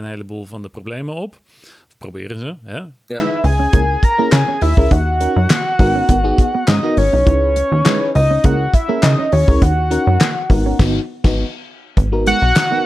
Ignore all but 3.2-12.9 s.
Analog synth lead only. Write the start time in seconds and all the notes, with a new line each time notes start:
Already playing: E5
3.45 G#5
4.04 A#5
4.33 G#5
4.62 E5
4.92 F#5
6.68 D#5
6.98 C#5
7.27 C#5
8.15 D#5
8.45 F#5
8.74 E5
9.03 D#5
9.32 C#5
9.62 F#5
12.27 F#5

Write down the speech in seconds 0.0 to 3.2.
een heleboel van de problemen op proberen ze. Hè?